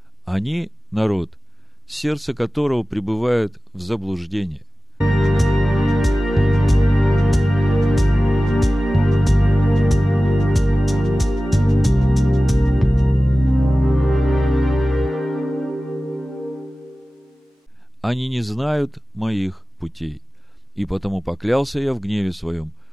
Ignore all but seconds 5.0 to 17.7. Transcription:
Already playing: fingered electric bass G1, analog synth pad F3 A#3 D4 G4 A#4, synth texture A#4 A#5
5.40 kick, shaker
6.04 kick, shaker
6.36 fingered electric bass G1
6.69 kick, shaker
7.33 kick, shaker
7.98 kick, shaker
8.62 kick, shaker
8.94 fingered electric bass G1
9.27 kick, shaker
9.91 kick, shaker
10.56 kick, shaker
10.88 shaker
11.20 kick, shaker
11.52 fingered electric bass G1, shaker
11.84 fingered electric bass C2, kick, shaker
12.17 shaker
12.49 kick, shaker
12.81 fingered electric bass C2, analog synth pad D#3, kick
12.92 analog synth pad C4
13.34 analog synth pad D4
13.43 analog synth pad G4
13.54 analog synth pad A#4

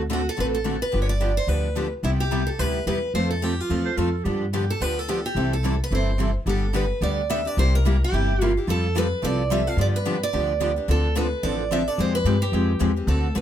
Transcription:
Already playing: upright bass D2
0.10 steel-string acoustic guitar D3 A3 C4 F#4 A4
0.29 steel-string acoustic guitar A4
0.37 upright bass A1, steel-string acoustic guitar D3 A3 C4 F#4 A4 B4
0.55 steel-string acoustic guitar A4
0.64 steel-string acoustic guitar D3 A3 C4 F#4 A4
0.82 steel-string acoustic guitar B4
0.92 upright bass G1, steel-string acoustic guitar D3 F3 B3 D4 G4
1.02 steel-string acoustic guitar C#5
1.09 steel-string acoustic guitar D5
1.20 steel-string acoustic guitar D3 F3 B3 D4 G4
1.37 steel-string acoustic guitar C5
1.47 upright bass D2, steel-string acoustic guitar D3 F3 B3 D4 G4 B4
1.76 steel-string acoustic guitar D3 F3 B3 D4 G4
2.03 upright bass C2, steel-string acoustic guitar C3 G3 B3 E4 G4
2.20 steel-string acoustic guitar G4
2.31 steel-string acoustic guitar C3 G3 B3 E4 G4
2.47 steel-string acoustic guitar A4
2.59 upright bass D2, steel-string acoustic guitar C3 G3 B3 E4 G4 B4
2.86 upright bass E2, steel-string acoustic guitar C3 G3 B3 E4 G4 B4
3.14 upright bass F2, steel-string acoustic guitar F3 A3 C4 F4 A4 C5
3.31 steel-string acoustic guitar A4
3.42 steel-string acoustic guitar F3 A3 C4 F4 G4 A4
3.60 steel-string acoustic guitar F4
3.69 upright bass E2, steel-string acoustic guitar F3 A3 C4 F4 A4
3.85 clarinet C5
3.97 upright bass F2, steel-string acoustic guitar F3 A3 C4 F4 A4, clarinet A4
4.24 upright bass G2, steel-string acoustic guitar D3 F3 B3 D4 G4, clarinet G4
4.53 steel-string acoustic guitar D3 F3 B3 D4 G4
4.70 steel-string acoustic guitar A4
4.80 upright bass D2, steel-string acoustic guitar D3 F3 B3 D4 G4 B4
4.99 steel-string acoustic guitar A4
5.08 steel-string acoustic guitar D3 F3 B3 D4 G4
5.26 steel-string acoustic guitar G4
5.35 upright bass C2, steel-string acoustic guitar C3 E3 G3 C4 E4 A4
5.53 steel-string acoustic guitar A4
5.64 steel-string acoustic guitar C3 E3 G3 C4 E4 A4
5.84 steel-string acoustic guitar B4
5.91 upright bass G1, steel-string acoustic guitar C3 E3 G3 C4 E4 A4
5.95 steel-string acoustic guitar C5
6.20 steel-string acoustic guitar C3 E3 G3 C4 E4 A4
6.46 upright bass G1, steel-string acoustic guitar D3 G3 B3 D4 G4 A4
6.74 steel-string acoustic guitar D3 G3 B3 D4 G4 B4
7.01 upright bass D2, steel-string acoustic guitar D3 G3 B3 D4 G4 D5
7.30 steel-string acoustic guitar D3 G3 B3 D4 G4 E5
7.45 steel-string acoustic guitar B3 D4 G4 D5
7.57 upright bass C2, steel-string acoustic guitar C3 G3 A#3 E4 G4 C5
7.75 steel-string acoustic guitar A#4
7.86 steel-string acoustic guitar C3 G3 A#3 E4 G4
8.04 steel-string acoustic guitar G4
8.12 upright bass G1, steel-string acoustic guitar C3 G3 A#3 E4 G4
8.41 steel-string acoustic guitar C3 G3 A#3 E4 G4
8.57 steel-string acoustic guitar A#3 E4 G4
8.67 upright bass F2, steel-string acoustic guitar F3 G3 C4 F4 A4
8.96 steel-string acoustic guitar F3 G3 C4 F4 A4 B4
9.23 upright bass C2, steel-string acoustic guitar F3 G3 C4 F4 A4 D5
9.51 steel-string acoustic guitar F3 G3 C4 F4 A4 E5
9.67 steel-string acoustic guitar C4 F4 A4 F5
9.77 upright bass G2, steel-string acoustic guitar D3 F3 B3 D4 G4
9.81 steel-string acoustic guitar D5
9.96 steel-string acoustic guitar B4
10.05 steel-string acoustic guitar D3 F3 B3 D4 G4
10.23 steel-string acoustic guitar D5
10.33 upright bass D2, steel-string acoustic guitar D3 F3 B3 D4 G4
10.60 steel-string acoustic guitar D3 F3 B3 D4 G4
10.76 steel-string acoustic guitar B3 D4 G4
10.88 upright bass D2, steel-string acoustic guitar D3 F3 C4 D4 A4
11.15 steel-string acoustic guitar D3 F3 C4 D4 A4 B4
11.43 upright bass A1, steel-string acoustic guitar D3 F3 C4 D4 A4 D5
11.72 steel-string acoustic guitar D3 F3 C4 D4 A4 E5
11.88 steel-string acoustic guitar C4 D4 A4 D5
11.98 upright bass F2, steel-string acoustic guitar F3 G#3 C4 G4 C5
12.15 steel-string acoustic guitar B4
12.24 upright bass G2, steel-string acoustic guitar F3 G#3 C4 G4
12.42 steel-string acoustic guitar G4
12.52 upright bass F2, steel-string acoustic guitar F3 G#3 C4 G4
12.80 upright bass E2, steel-string acoustic guitar F3 G#3 C4 G4
12.96 steel-string acoustic guitar G#3 C4 G4
13.07 upright bass D2, steel-string acoustic guitar D3 A3 C4 F#4 A4
13.35 upright bass C2, steel-string acoustic guitar D3 A3 C4 F#4 A4 B4

